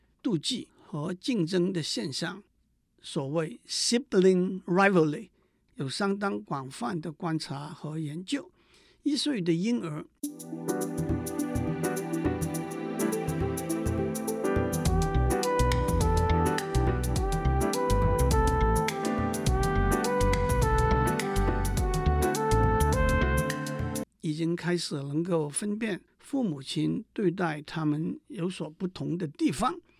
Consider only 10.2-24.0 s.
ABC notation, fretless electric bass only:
X:1
M:4/4
L:1/16
Q:"Swing 16ths" 1/4=104
K:Em
V:1 name="Fretless electric bass" clef=bass
z16 | z16 | E,, z B,,, z2 B,,,2 E,,3 E,, z2 B,,,3 | z2 C,, z2 G,,,2 C,,3 A,,, z4 z |
B,,, z F,,, z2 F,,,2 B,,,3 B,,, z2 F,,,3 | z2 D,, z2 A,,,2 D,,3 C,, z4 z |]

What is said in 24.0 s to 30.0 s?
已经开始能够分辨父母亲对待他们有所不同的地方，